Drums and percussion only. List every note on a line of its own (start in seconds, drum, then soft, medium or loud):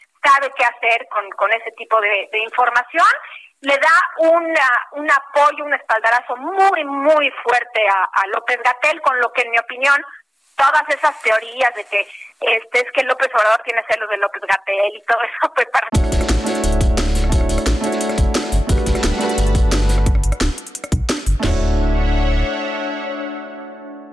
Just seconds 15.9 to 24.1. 15.94 kick loud
15.94 closed hi-hat medium
15.94 closed hi-hat loud
16.04 cross-stick soft
16.04 closed hi-hat soft
16.12 kick medium
16.12 snare medium
16.12 closed hi-hat medium
16.21 cross-stick medium
16.21 snare medium
16.21 closed hi-hat soft
16.29 snare loud
16.29 closed hi-hat medium
16.29 closed hi-hat loud
16.37 snare soft
16.46 snare medium
16.46 closed hi-hat medium
16.55 snare soft
16.55 closed hi-hat soft
16.64 closed hi-hat loud
16.72 closed hi-hat soft
16.81 kick loud
16.81 closed hi-hat medium
16.97 snare loud
16.97 closed hi-hat loud
16.97 open hi-hat medium
17.06 snare soft
17.15 snare medium
17.15 closed hi-hat medium
17.15 open hi-hat medium
17.24 cross-stick soft
17.32 kick loud
17.32 closed hi-hat loud
17.32 closed hi-hat medium
17.41 cross-stick soft
17.49 closed hi-hat medium
17.58 cross-stick soft
17.58 closed hi-hat medium
17.58 closed hi-hat soft
17.66 snare loud
17.66 closed hi-hat loud
17.66 closed hi-hat medium
17.84 closed hi-hat medium
17.92 snare soft
17.92 closed hi-hat soft
18.01 closed hi-hat medium
18.01 closed hi-hat loud
18.09 cross-stick medium
18.09 snare soft
18.09 closed hi-hat soft
18.18 kick loud
18.18 closed hi-hat medium
18.35 snare loud
18.35 closed hi-hat medium
18.44 cross-stick soft
18.44 snare medium
18.52 closed hi-hat medium
18.52 open hi-hat medium
18.69 kick loud
18.69 closed hi-hat medium
18.77 cross-stick soft
18.77 closed hi-hat soft
18.86 kick medium
18.86 snare medium
18.86 closed hi-hat medium
18.95 cross-stick soft
18.95 snare medium
18.95 closed hi-hat soft
19.03 snare loud
19.03 closed hi-hat medium
19.13 snare soft
19.21 snare soft
19.21 closed hi-hat medium
19.29 snare soft
19.29 closed hi-hat soft
19.38 closed hi-hat medium
19.47 closed hi-hat soft
19.55 kick loud
19.55 closed hi-hat medium
19.72 snare loud
19.72 closed hi-hat medium
19.72 open hi-hat medium
19.81 snare soft
19.89 snare medium
19.89 closed hi-hat medium
19.89 open hi-hat medium
19.98 cross-stick soft
20.06 kick loud
20.06 closed hi-hat medium
20.15 cross-stick soft
20.24 closed hi-hat medium
20.32 cross-stick soft
20.32 closed hi-hat soft
20.41 snare loud
20.41 closed hi-hat medium
20.58 closed hi-hat medium
20.67 closed hi-hat soft
20.75 closed hi-hat medium
20.84 cross-stick soft
20.84 closed hi-hat soft
20.92 kick loud
20.92 closed hi-hat medium
21.09 snare loud
21.09 closed hi-hat medium
21.18 cross-stick soft
21.26 open hi-hat medium
21.43 snare loud
21.43 floor tom loud
21.43 crash medium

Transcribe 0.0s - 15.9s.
sabe qué hacer con, con ese tipo de, información. Le da una, un apoyo, un espaldarazo muy, muy fuerte a, López Gatel, con lo que en mi opinión todas esas teorías de que este es que López Obrador tiene celos de López Gatel y todo eso, pues para